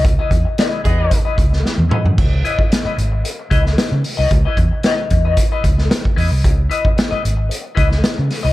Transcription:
<<
  \new Staff \with { instrumentName = "Clean electric guitar" } { \time 4/4 \key cis \minor \tempo 4 = 113 r16 <e' b' dis''>16 r8 <e' b' dis''>8 r16 <e' b' dis''>16 r16 <e' b' dis''>16 r4 <e' b' dis''>16 r16 | r8 <e' b' dis''>16 r8 <e' b' dis''>16 r4 <e' b' dis''>16 r4 <e' b' dis''>16 | r16 <e' b' dis''>16 r8 <e' b' dis''>16 r8 <e' b' dis''>16 r16 <e' b' dis''>16 r4 <e' b' dis''>16 r16 | r8 <e' b' dis''>16 r8 <e' b' dis''>16 r4 <e' b' dis''>16 r4 <e' b' dis''>16 | }
  \new Staff \with { instrumentName = "Horn section" } { \time 4/4 \key cis \minor r4. <b gis' dis''>8. r4. r16 | r1 | r1 | r1 | }
  \new Staff \with { instrumentName = "Fingered electric bass" } { \clef bass \time 4/4 \key cis \minor cis,16 r16 e,16 r8. e,8 r8 cis,8 r16 e,16 r16 fis,16 | cis,8 r4 gis,,8 r8 cis,8 r16 cis16 r16 bis,,16 | cis,16 r16 e,16 r8. e,8 r8 cis,8 r8 e,16 bis,,16 | cis,8 r4 gis,,8 r8 cis,8 r16 cis16 r16 bis,,16 | }
  \new DrumStaff \with { instrumentName = "Drums" } \drummode { \time 4/4 <hh bd>8 <hh bd>8 <hh sn>8 <hh bd>8 <hh bd>8 <hh bd>16 sn16 sn16 tommh16 toml16 tomfh16 | <cymc bd>8 hh16 bd16 <hh sn>8 hh8 hh8 <hh bd>16 sn16 <hh sn>8 hho8 | <hh bd>8 <hh bd>8 <hh sn>8 <hh bd>8 <hh bd>8 <hh bd>16 sn16 <hh sn>16 bd16 hho8 | <hh bd>8 hh16 bd16 <hh sn>8 hh8 hh8 <hh bd>16 sn16 <hh sn>8 <hho sn>8 | }
>>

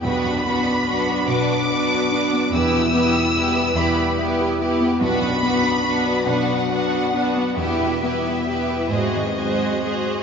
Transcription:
<<
  \new Staff \with { instrumentName = "Violin section" } { \time 6/8 \key b \minor \tempo 4. = 48 b''4. d'''4. | e'''4. b''8 r4 | b''4. fis''4. | e''4. dis''4. | }
  \new Staff \with { instrumentName = "Violin section" } { \time 6/8 \key b \minor <fis' b'>8 <fis' b'>8 <fis' b'>8 <fis' b'>8 <fis' b'>8 <fis' b'>8 | <g' b'>8 <g' b'>8 <g' b'>8 <g' b'>8 <g' b'>8 <g' b'>8 | <fis' b'>8 <fis' b'>8 <fis' b'>8 <fis' b'>8 <fis' b'>8 <fis' b'>8 | <g' b'>8 <g' b'>8 <g' b'>8 <gis' bis'>8 <gis' bis'>8 <gis' bis'>8 | }
  \new Staff \with { instrumentName = "Grand piano" } { \time 6/8 \key b \minor b,,16 fis,16 b16 d'16 fis'16 b'16 d''16 b'16 d''16 fis'16 d'16 b16 | e,16 b,16 b16 e'16 g'16 b'16 e''8 e''16 g'16 e'16 b16 | b,,16 fis,16 b16 d'16 fis'16 b'16 d''16 b'16 d''16 fis'16 d'16 b16 | e,16 b,16 b16 e'16 g'16 b'16 gis,16 dis16 bis16 fis'16 gis'16 bis'16 | }
  \new Staff \with { instrumentName = "Viola section" } { \time 6/8 \key b \minor <b d'>8 <b d'>8 <b d'>8 <b d'>8 <b d'>8 <b d'>8 | <b e'>8 <b e'>8 <b e'>8 <b e'>8 <b e'>8 <b e'>8 | <b d'>8 <b d'>8 <b d'>8 <b d'>8 <b d'>8 <b d'>8 | <b e'>8 <b e'>8 <b e'>8 <gis fis'>8 <gis fis'>8 <gis fis'>8 | }
  \new Staff \with { instrumentName = "French horn section" } { \time 6/8 \key b \minor <fis d'>2. | <g e'>2. | <fis d'>2. | <g b>4. <fis bis>4 r8 | }
  \new Staff \with { instrumentName = "Cello section" } { \clef bass \time 6/8 \key b \minor b,4. b,4. | e,4. e,4. | b,4. b,4. | e,4. gis,4. | }
>>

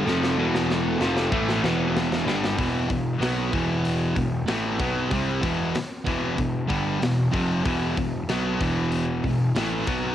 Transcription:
<<
  \new Staff \with { instrumentName = "String section" } { \time 4/4 \key e \minor \tempo 4 = 95 <g e' a'>1 | r1 | r1 | r1 | }
  \new Staff \with { instrumentName = "Distorted electric guitar" } { \clef bass \time 4/4 \key e \minor <f, c f>8 <e, b, e>4 <f, c f>8 <a, e a>8 <e, b, e>4 <g, d g>8 | r1 | r1 | r1 | }
  \new Staff \with { instrumentName = "Distorted electric guitar" } { \clef bass \time 4/4 \key e \minor <f, c f>8 <e, b, e>4 <f, c f>8 <a, e a>8 <e, b, e>4 <g, d g>8 | <e, b, e>8 <e, b,>8 <b, fis b>8 <e, b, e>4 <e, b,>8 <a, e a>8 <b, fis b>8 | <c g c'>8 <e, b, e>8 r8 <e, b, e>8 <e, b,>8 <g, d g>8 <e, b,>8 <f, c f>8 | <e, b, e>8 <e, b,>8 <b, fis b>8 <e, b, e>4 <e, b,>8 <a, e a>8 <b, fis b>8 | }
  \new Staff \with { instrumentName = "Distorted electric guitar" } { \clef bass \time 4/4 \key e \minor <f, c f>8 <e, b, e>4 <f, c f>8 <a, e a>8 <e, b, e>4 <g, d g>8 | <e, b, e>8 <e, b,>8 <b, fis b>8 <e, b, e>4 <e, b,>8 <a, e a>8 <b, fis b>8 | <c g c'>8 <e, b, e>8 r8 <e, b, e>8 <e, b,>8 <g, d g>8 <e, b,>8 <f, c f>8 | <e, b, e>8 <e, b,>8 <b, fis b>8 <e, b, e>4 <e, b,>8 <a, e a>8 <b, fis b>8 | }
  \new Staff \with { instrumentName = "Picked electric bass" } { \clef bass \time 4/4 \key e \minor f,,8 e,,4 f,,8 a,,8 e,,4 g,,8 | e,,8 e,,8 b,,8 e,,4 e,,8 a,,8 b,,8 | c,8 e,,8 r8 e,,8 e,,8 g,,8 e,,8 f,,8 | e,,8 e,,8 b,,8 e,,4 e,,8 a,,8 b,,8 | }
  \new DrumStaff \with { instrumentName = "Drums" } \drummode { \time 4/4 sn16 sn8 sn16 sn8 sn16 sn16 bd16 sn16 sn8 sn16 sn16 sn16 sn16 | <hho bd>8 <hho bd>8 <hho sn>8 <hho bd>8 hho8 <hho bd>8 <hho sn>8 <hho bd>8 | <hho bd>8 <hho bd>8 <hho sn>8 <hho bd>8 <hho bd>8 <hho bd>8 <hho sn>8 <hho bd>8 | <hho bd>8 <hho bd>8 <hho sn>8 <hho bd>8 hho8 <hho bd>8 <hho sn>8 <hho bd>8 | }
>>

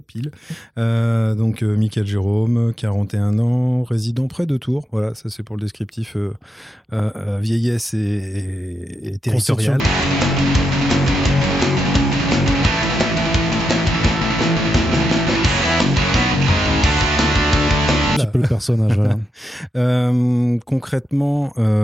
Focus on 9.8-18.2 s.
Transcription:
<<
  \new Staff \with { instrumentName = "Distorted electric guitar" } { \clef bass \time 4/4 \key fis \minor \tempo 4 = 172 <fis, cis fis>2.~ <fis, cis fis>8 <fis, cis fis>8 | <fis, cis fis>2.~ <fis, cis fis>8 <fis, cis fis>8 | <a, e a>2.~ <a, e a>8 <a, e a>8 | <a, e a>2.~ <a, e a>8 <a, e a>8 |
<fis, cis fis>8 <e b e'>8 <fis, cis>8 <fis, cis fis>8 <b, fis b>8 <fis, cis>8 <gis, dis gis>4 | <d a d'>4. <d a d'>4. <d a d'>4 | }
  \new Staff \with { instrumentName = "Distorted electric guitar" } { \clef bass \time 4/4 \key fis \minor <fis, cis fis>8 <fis, cis>16 <fis, cis>16 <fis, cis>8 <fis, cis>16 <fis, cis>16 <fis, cis>8 <fis, cis>16 <fis, cis>16 <fis, cis>8 <fis, cis>16 <fis, cis>16 | <fis, cis>8 <fis, cis>16 <fis, cis>16 <fis, cis>8 <fis, cis>16 <fis, cis>16 <fis, cis>8 <fis, cis>16 <fis, cis>16 <fis, cis>8 <fis, cis>16 <fis, cis>16 | <a, e a>8 <a, e>16 <a, e>16 <a, e>8 <a, e>16 <a, e>16 <a, e>8 <a, e>16 <a, e>16 <a, e>8 <a, e>16 <a, e>16 | <a, e>8 <a, e>16 <a, e>16 <a, e>8 <a, e>16 <a, e>16 <a, e>8 <a, e>16 <a, e>16 <a, e>8 <a, e>16 <a, e>16 |
<fis, cis fis>8 <e b e'>8 <fis, cis>8 <fis, cis fis>8 <b, fis b>8 <fis, cis>8 <gis, dis gis>4 | <d a d'>1 | }
  \new Staff \with { instrumentName = "Distorted electric guitar" } { \clef bass \time 4/4 \key fis \minor <fis, cis fis>8 <fis, cis>16 <fis, cis>16 <fis, cis>8 <fis, cis>16 <fis, cis>16 <fis, cis>8 <fis, cis>16 <fis, cis>16 <fis, cis>8 <fis, cis>16 <fis, cis>16 | <fis, cis>8 <fis, cis>16 <fis, cis>16 <fis, cis>8 <fis, cis>16 <fis, cis>16 <fis, cis>8 <fis, cis>16 <fis, cis>16 <fis, cis>8 <fis, cis>16 <fis, cis>16 | <a, e a>8 <a, e>16 <a, e>16 <a, e>8 <a, e>16 <a, e>16 <a, e>8 <a, e>16 <a, e>16 <a, e>8 <a, e>16 <a, e>16 | <a, e>8 <a, e>16 <a, e>16 <a, e>8 <a, e>16 <a, e>16 <a, e>8 <a, e>16 <a, e>16 <a, e>8 <a, e>16 <a, e>16 |
<fis, cis fis>8 <e b e'>8 <fis, cis>8 <fis, cis fis>8 <b, fis b>8 <fis, cis>8 <gis, dis gis>4 | <d a d'>1 | }
  \new Staff \with { instrumentName = "Fingered electric bass" } { \clef bass \time 4/4 \key fis \minor fis,,8 fis,,8 fis,,8 fis,,8 fis,,8 fis,,8 fis,,8 fis,,8 | fis,,8 fis,,8 fis,8 fis,,8 cis,8 a,,8 fis,,8 fis,,8 | a,,8 a,,8 a,,8 a,,8 a,,8 a,,8 a,,8 a,,8 | a,,8 a,,8 a,8 a,,8 e,8 cis,8 a,,8 a,,8 |
fis,,8 e,8 fis,,8 fis,,8 b,,8 fis,,8 gis,,4 | d,8 d,8 d,8 d,8 d,8 d,8 d,8 fis,,8 | }
  \new DrumStaff \with { instrumentName = "Drums" } \drummode { \time 4/4 <cymc bd>8 cymr8 <cymr sn>8 cymr8 <bd cymr>8 cymr8 <cymr sn>8 <bd cymr>8 | <bd cymr>8 cymr8 <cymr sn>8 cymr8 <bd cymr>8 cymr8 <cymr sn>8 <bd cymr>8 | <bd cymr>8 cymr16 sn16 <cymr sn>8 cymr8 <bd cymr>8 cymr8 <cymr sn>8 <bd cymr>8 | <bd sn>4 sn4 <bd sn>8 sn8 sn8 sn8 |
<cymc bd>16 sn8. <hho sn>8 bd8 <bd sn>4 toml8 tomfh8 | <cymc bd>8 bd8 <hho sn>8 bd8 <hho bd>8 bd8 <hho sn>4 | }
>>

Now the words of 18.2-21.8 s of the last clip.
petit peu le personnage. voilà. Concrètement,